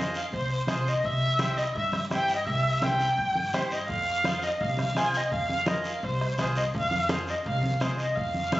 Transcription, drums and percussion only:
0.14 short guiro
0.32 bombo low, high conga, long guiro
0.67 bombo rim, high conga, short guiro
0.87 short guiro
1.04 bombo low, high conga, long guiro
1.39 bombo rim, high conga, short guiro
1.58 short guiro
1.75 bombo low, high conga, long guiro
1.93 bombo rim, high conga
2.10 bombo rim, high conga, short guiro
2.28 short guiro
2.46 bombo low, high conga, long guiro
2.82 bombo rim, high conga, short guiro
3.00 short guiro
3.18 bombo low, high conga, long guiro
3.35 high conga
3.53 bombo rim, high conga, short guiro
3.71 short guiro
3.88 bombo low, high conga, long guiro
4.24 bombo rim, high conga, short guiro
4.43 short guiro
4.60 bombo low, high conga, long guiro
4.77 bombo rim, high conga
4.95 bombo rim, high conga, short guiro
5.14 short guiro
5.31 bombo low, high conga, long guiro
5.49 high conga
5.66 bombo rim, high conga, short guiro
5.84 short guiro
6.03 bombo low, high conga, long guiro
6.21 bombo rim
6.38 bombo rim, high conga, short guiro
6.55 short guiro
6.74 bombo low, high conga, long guiro
6.91 high conga
7.09 bombo rim, high conga, short guiro
7.27 short guiro
7.44 bombo low, high conga, long guiro
7.63 high conga
7.80 bombo rim, high conga, short guiro
7.98 short guiro
8.17 bombo low, high conga, long guiro
8.34 high conga
8.52 bombo rim, high conga, short guiro

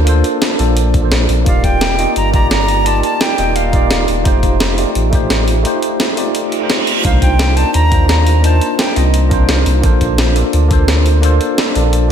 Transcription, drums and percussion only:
0.07 closed hi-hat
0.24 closed hi-hat
0.42 snare, closed hi-hat
0.59 open hi-hat
0.77 closed hi-hat
0.94 kick, closed hi-hat
1.12 snare, closed hi-hat
1.29 open hi-hat
1.46 kick, closed hi-hat
1.64 kick, closed hi-hat
1.81 snare, closed hi-hat
1.99 open hi-hat
2.16 closed hi-hat
2.34 kick, closed hi-hat
2.51 snare, closed hi-hat
2.68 open hi-hat
2.86 closed hi-hat
3.03 closed hi-hat
3.21 snare, closed hi-hat
3.38 open hi-hat
3.56 closed hi-hat
3.73 kick, closed hi-hat
3.91 snare, closed hi-hat
4.08 open hi-hat
4.25 kick, closed hi-hat
4.43 kick, closed hi-hat
4.60 snare, closed hi-hat
4.78 open hi-hat
4.95 closed hi-hat
5.13 kick, closed hi-hat
5.30 snare, closed hi-hat
5.48 open hi-hat
5.65 closed hi-hat
5.83 closed hi-hat
6.00 snare, closed hi-hat
6.17 open hi-hat
6.35 closed hi-hat
6.52 closed hi-hat
6.70 snare, closed hi-hat
6.87 open hi-hat
7.05 kick, closed hi-hat
7.22 kick, closed hi-hat
7.39 snare, closed hi-hat
7.57 open hi-hat
7.74 closed hi-hat
7.92 kick, closed hi-hat
8.09 snare, closed hi-hat
8.27 open hi-hat
8.44 closed hi-hat
8.61 closed hi-hat
8.79 snare, closed hi-hat
8.96 open hi-hat
9.14 closed hi-hat
9.31 kick, closed hi-hat
9.49 snare, closed hi-hat
9.66 open hi-hat
9.84 kick, closed hi-hat
10.01 kick, closed hi-hat
10.18 snare, closed hi-hat
10.36 open hi-hat
10.53 closed hi-hat
10.71 kick, closed hi-hat
10.88 snare, closed hi-hat
11.06 open hi-hat
11.23 closed hi-hat
11.41 closed hi-hat
11.58 snare, closed hi-hat
11.75 open hi-hat
11.93 closed hi-hat

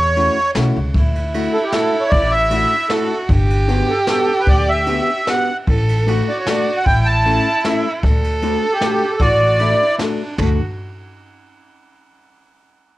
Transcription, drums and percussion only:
0.16 ride
0.55 snare, ride
0.94 kick, ride
1.16 ride
1.34 ride
1.73 snare, ride
2.12 kick, ride
2.50 ride
2.90 snare, ride
3.29 kick, ride
3.50 ride
3.68 ride
4.07 snare, ride
4.47 kick, ride
4.86 ride
5.27 snare, ride
5.67 kick, ride
5.89 ride
6.07 ride
6.46 snare, ride
6.86 kick, ride
7.25 ride
7.65 snare, ride
8.03 kick, ride
8.24 ride
8.42 ride
8.82 snare, ride
9.20 kick, ride
9.59 ride
9.99 snare, ride
10.38 kick, floor tom, china

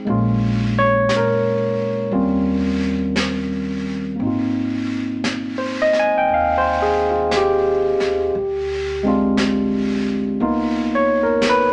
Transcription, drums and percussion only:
0.07 brush sweep
1.09 brush sweep, snare, hi-hat pedal
2.12 brush sweep
3.16 brush sweep, snare, hi-hat pedal
4.20 brush sweep
5.24 brush sweep, snare, hi-hat pedal
5.93 snare
6.27 brush sweep
7.31 brush sweep, snare, hi-hat pedal
8.00 snare
8.35 brush sweep
9.37 brush sweep, snare, hi-hat pedal
10.39 brush sweep
11.42 brush sweep, snare, hi-hat pedal

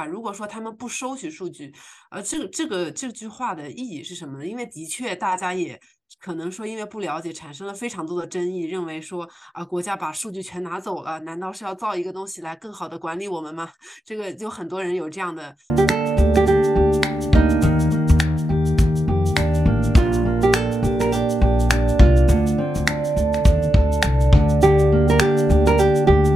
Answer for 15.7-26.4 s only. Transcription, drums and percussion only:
15.77 shaker
15.88 finger snap, shaker
16.06 shaker
16.18 shaker
16.35 finger snap, shaker
16.47 shaker
16.64 shaker
16.93 shaker
17.03 finger snap, shaker
17.21 shaker
17.33 kick
17.50 shaker
17.62 shaker
17.80 shaker
17.91 shaker
18.08 shaker
18.20 finger snap, shaker
18.38 shaker
18.66 shaker
18.79 kick, shaker
18.96 shaker
19.26 shaker
19.36 finger snap, shaker
19.54 shaker
19.83 shaker
19.95 kick, shaker
20.13 shaker
20.42 shaker
20.53 finger snap, shaker
20.72 shaker
20.84 shaker
21.00 finger snap, shaker
21.13 shaker
21.30 shaker
21.60 shaker
21.70 finger snap, shaker
21.88 shaker
21.99 kick
22.16 shaker
22.29 shaker
22.47 shaker
22.75 shaker
22.87 finger snap, shaker
23.05 shaker
23.17 shaker
23.33 finger snap, shaker
23.45 kick, shaker
23.62 shaker
23.74 kick
23.92 shaker
24.02 finger snap, shaker
24.20 shaker
24.33 kick
24.49 shaker
24.62 shaker
24.79 shaker
25.08 shaker
25.19 finger snap, shaker
25.38 shaker
25.50 shaker
25.66 finger snap, shaker
25.79 shaker
25.95 shaker
26.25 shaker

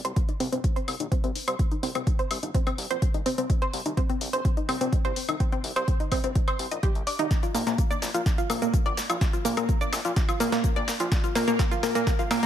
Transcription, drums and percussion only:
0.05 closed hi-hat
0.16 kick, closed hi-hat
0.29 closed hi-hat
0.40 open hi-hat
0.52 closed hi-hat
0.64 kick, closed hi-hat
0.76 closed hi-hat
0.88 open hi-hat, high woodblock
1.00 closed hi-hat
1.12 kick, closed hi-hat
1.24 closed hi-hat
1.35 open hi-hat
1.48 closed hi-hat, high woodblock
1.59 kick, closed hi-hat
1.71 closed hi-hat
1.83 open hi-hat
1.95 closed hi-hat, high woodblock
2.07 kick, closed hi-hat
2.19 closed hi-hat
2.31 open hi-hat, high woodblock
2.43 closed hi-hat
2.54 kick, closed hi-hat
2.67 closed hi-hat, high woodblock
2.78 open hi-hat
2.90 closed hi-hat
3.02 kick, closed hi-hat
3.14 closed hi-hat
3.26 open hi-hat
3.38 closed hi-hat
3.50 kick, closed hi-hat
3.62 closed hi-hat
3.73 open hi-hat
3.86 closed hi-hat
3.97 kick, closed hi-hat
4.10 closed hi-hat
4.21 open hi-hat
4.33 closed hi-hat
4.45 kick, closed hi-hat
4.57 closed hi-hat
4.69 open hi-hat, high woodblock
4.81 closed hi-hat
4.92 kick, closed hi-hat
5.05 closed hi-hat
5.16 open hi-hat
5.29 closed hi-hat, high woodblock
5.40 kick, closed hi-hat
5.52 closed hi-hat
5.64 open hi-hat
5.76 closed hi-hat, high woodblock
5.88 kick, closed hi-hat
6.00 closed hi-hat
6.12 kick, open hi-hat, high woodblock
6.24 closed hi-hat
6.35 kick, closed hi-hat
6.48 closed hi-hat, high woodblock
6.59 open hi-hat
6.71 closed hi-hat
6.83 kick, closed hi-hat
6.95 closed hi-hat
7.07 open hi-hat
7.19 closed hi-hat
7.31 kick, snare, closed hi-hat, cabasa
7.43 closed hi-hat, cabasa
7.55 open hi-hat, cabasa
7.67 snare, closed hi-hat, cabasa
7.78 kick, closed hi-hat, cabasa
7.91 closed hi-hat, cabasa
8.02 snare, open hi-hat, cabasa
8.14 closed hi-hat, cabasa
8.26 kick, snare, closed hi-hat, cabasa
8.38 closed hi-hat, cabasa
8.50 open hi-hat, cabasa, high woodblock
8.62 closed hi-hat, cabasa
8.74 kick, closed hi-hat, cabasa
8.86 closed hi-hat
8.97 snare, open hi-hat, cabasa
9.10 closed hi-hat, cabasa, high woodblock
9.21 kick, snare, closed hi-hat, cabasa
9.33 closed hi-hat, cabasa
9.45 open hi-hat, cabasa
9.57 closed hi-hat, cabasa, high woodblock
9.69 kick, closed hi-hat, cabasa
9.81 closed hi-hat, cabasa
9.93 snare, open hi-hat, cabasa, high woodblock
10.05 closed hi-hat, cabasa
10.16 kick, snare, closed hi-hat, cabasa
10.29 closed hi-hat, cabasa, high woodblock
10.40 open hi-hat, cabasa
10.52 snare, closed hi-hat, cabasa
10.64 kick, closed hi-hat, cabasa
10.76 closed hi-hat
10.88 snare, open hi-hat, cabasa
11.00 closed hi-hat, cabasa
11.12 kick, snare, closed hi-hat, cabasa
11.24 closed hi-hat, cabasa
11.35 snare, open hi-hat, cabasa
11.48 closed hi-hat, cabasa
11.59 kick, snare, closed hi-hat, cabasa
11.71 closed hi-hat, cabasa
11.83 snare, open hi-hat, cabasa
11.95 closed hi-hat, cabasa
12.07 kick, snare, closed hi-hat, cabasa
12.19 closed hi-hat, cabasa
12.31 snare, open hi-hat, cabasa, high woodblock

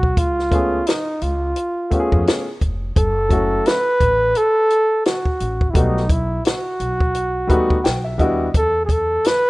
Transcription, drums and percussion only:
0.03 kick
0.17 kick, closed hi-hat
0.39 snare
0.52 kick, closed hi-hat
0.87 snare, closed hi-hat
1.21 closed hi-hat
1.56 closed hi-hat
1.92 kick, closed hi-hat
2.12 kick
2.27 snare, closed hi-hat
2.61 kick, closed hi-hat
2.96 kick, closed hi-hat
3.31 kick, closed hi-hat
3.66 snare, closed hi-hat
4.01 kick, closed hi-hat
4.35 closed hi-hat
4.70 closed hi-hat
5.05 snare, closed hi-hat
5.25 kick
5.40 closed hi-hat
5.61 kick
5.75 kick, closed hi-hat
5.97 snare
6.09 kick, closed hi-hat
6.45 snare, closed hi-hat
6.80 closed hi-hat
7.00 kick
7.15 closed hi-hat
7.50 kick, closed hi-hat
7.70 kick
7.85 snare, closed hi-hat
8.19 kick, closed hi-hat
8.54 kick, closed hi-hat
8.89 kick, closed hi-hat
9.24 snare, closed hi-hat

